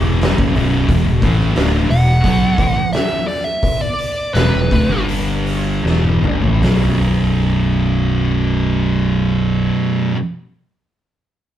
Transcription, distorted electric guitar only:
Already playing: E2 B2 E3
0.36 F#2 C#3
0.54 B1 F#2 B2
0.89 E2 B2
1.06 E2 B2
1.23 A2 E3 A3
1.55 D2 A2 D3
1.89 E2 B2
2.23 B2 F#3 B3
2.58 A2 E3
4.34 E2 B2
4.53 E2 B2
4.72 D2 A2
4.90 G2 D3 G3
5.84 E2 B2 E3
6.23 G2 D3
6.43 A2 E3
6.62 B1 F#2
6.66 B2

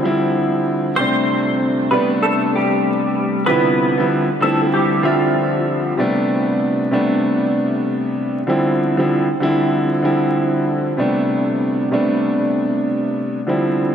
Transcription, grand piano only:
0.03 D3 F3 G3 C4 E4
0.97 C3 G3 A3 C4 D4
1.91 C3 G3 A3 B3 D4
3.47 C3 D3 F3 G3 E4
3.97 D3 F3 G3 C4 E4
4.40 D3 F3 G3 C4 E4
5.02 D3 F3 G3 C4 E5
5.97 C3 G3 A3 B3 D4
6.91 C3 G3 A3 B3 D4
8.47 D3 F3 G3 C4 E4
8.97 D3 F3 G3 C4 E4
9.40 D3 F3 G3 C4 E4
10.02 D3 F3 G3 C4 E4
10.97 C3 G3 A3 B3 D4
11.91 C3 G3 A3 B3 D4
13.47 D3 F3 G3 C4 E4

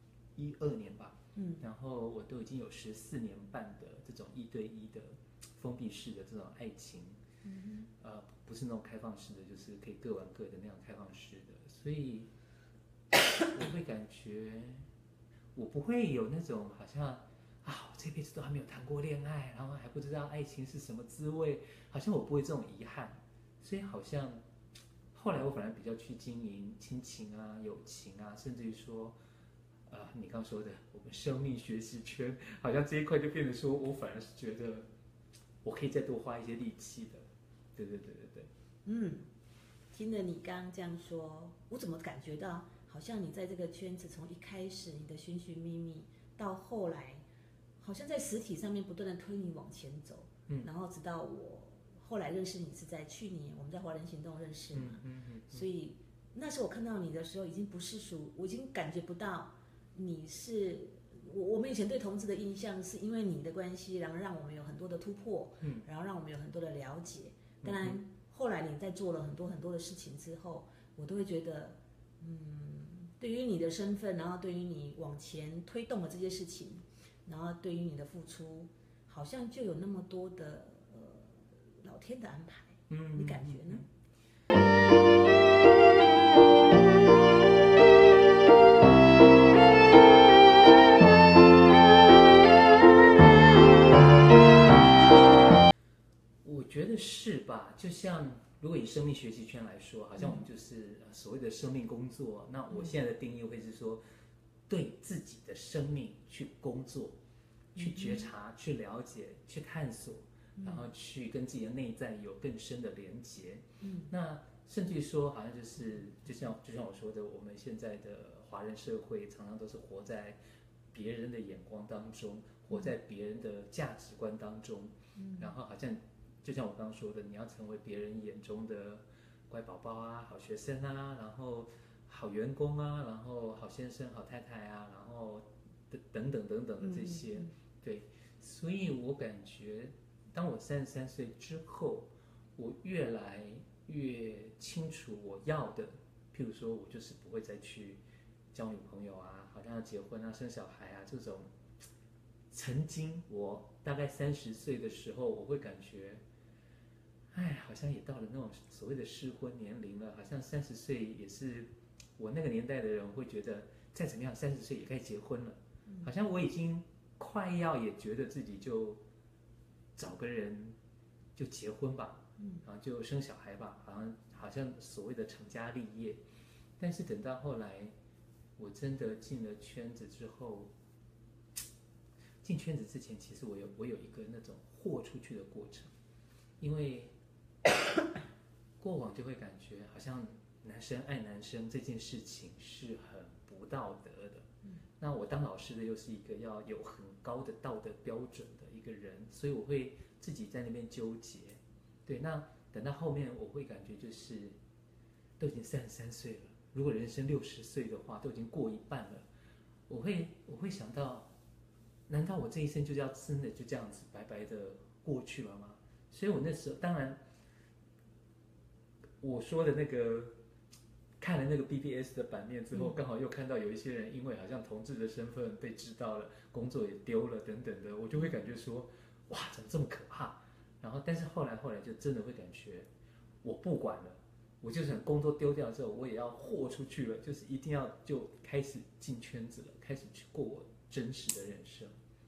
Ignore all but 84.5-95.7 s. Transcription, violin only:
84.54 D5
85.27 E5
85.64 F5
86.00 G5
86.72 D5
87.77 E5
88.12 D5
88.47 F5
88.82 E5
89.55 F5
89.74 A5
89.92 G5
90.99 A5
91.71 G5
92.43 F5
93.17 C5
93.92 D5
94.30 E5
94.69 G5
95.51 G5

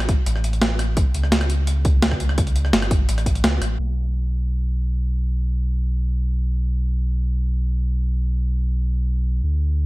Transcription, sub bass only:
Already playing: A1
0.26 A1
1.15 C#2
2.73 G1
3.08 A1
3.44 C#2
3.61 A1
3.79 B1
9.44 D2

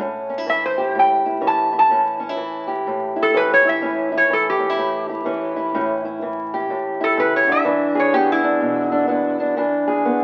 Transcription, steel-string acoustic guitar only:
0.00 A2 C#4
0.30 C#4
0.38 E4
0.47 E3
0.78 G4
0.95 A2
1.26 E4
1.41 E3 C#4
1.73 E4
1.90 A2 C#4
2.20 C#4
2.29 E4
2.37 E3
2.67 G4
2.87 A2
3.16 E4
3.34 E3 C#4
3.65 E4
3.81 A2 C#4
4.12 E4
4.30 E3
4.60 C#4
4.70 E4
4.77 A2
5.09 E4
5.25 E3 C#4
5.56 E4
5.74 A2 C#4
6.05 E4
6.22 E3
6.54 G4
6.70 A2
7.01 E4
7.17 C#3
7.47 D3
7.65 E3 D4
7.95 G#4
8.13 B3
8.44 D4
8.60 B2
8.92 D4
9.08 B3 D4
9.40 D4
9.57 E3 D4
9.88 G#4
10.05 B3

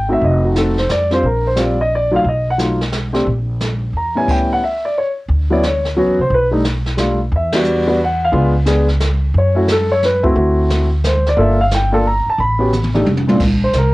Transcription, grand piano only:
Already playing: G5
0.08 A3 C4 D#4 F#4
0.13 E5
0.24 D#5
0.45 F#4
0.55 A3 C4 D#4 F#4 A4
0.79 C5
0.91 D5
1.10 G3 C4 D4 F4 C5
1.26 A#4
1.47 C5
1.56 G3 C4 D4 F4
1.60 D5
1.81 D#5
1.95 D5
2.11 F#3 A3 D#4 F4
2.16 F5
2.28 D#5
2.50 F#5
2.58 F#3 A3 D#4 F4
3.13 A3 C4 D4 G4
3.97 A#5
4.15 A2 G3 B3 C#4 E4 G#5
4.31 G5
4.53 F#5
4.64 E5
4.85 D5
4.98 C#5
5.50 F#3 B3 C#4 E4 D5
5.66 C#5
5.96 F#3 B3 C#4 F#4
6.21 C5
6.34 B4
6.51 G3 A3 D4 D#4
6.97 G3 A3 D4 F4
7.36 E5
7.53 G3 B3 D4 F#4 D5
7.87 G3 B3 D4 F#4
8.04 F#5
8.25 F5
8.32 G#3 B3 D4 F4
8.66 G#3 B3 D4 G#4
9.38 C#5
9.55 A3 C#4 E4 F#4
9.72 A4
9.92 C#5
10.05 B4
10.23 A3 C4 E4 F#4
10.34 A3 C4 E4 F#4
11.07 C5
11.29 D5
11.37 A#3 D4 F4 A4 E5
11.61 F5
11.74 G5
11.92 A#3 D4 F4 A4 A5
12.07 A#5
12.30 A5
12.40 B5
12.59 B3 C#4 F#4 G4
12.94 A3 D4 D#4 G4
13.28 A#2 A3 C4 D4 F4
13.64 C5
13.78 A#4

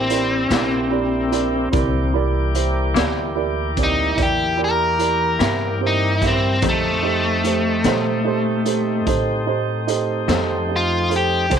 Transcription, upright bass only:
Already playing: A1
0.50 A#1
1.73 C2
2.95 D2
4.17 E2
5.40 G2
6.62 F2
7.84 A#2
9.07 A2
10.28 F2
11.51 C2

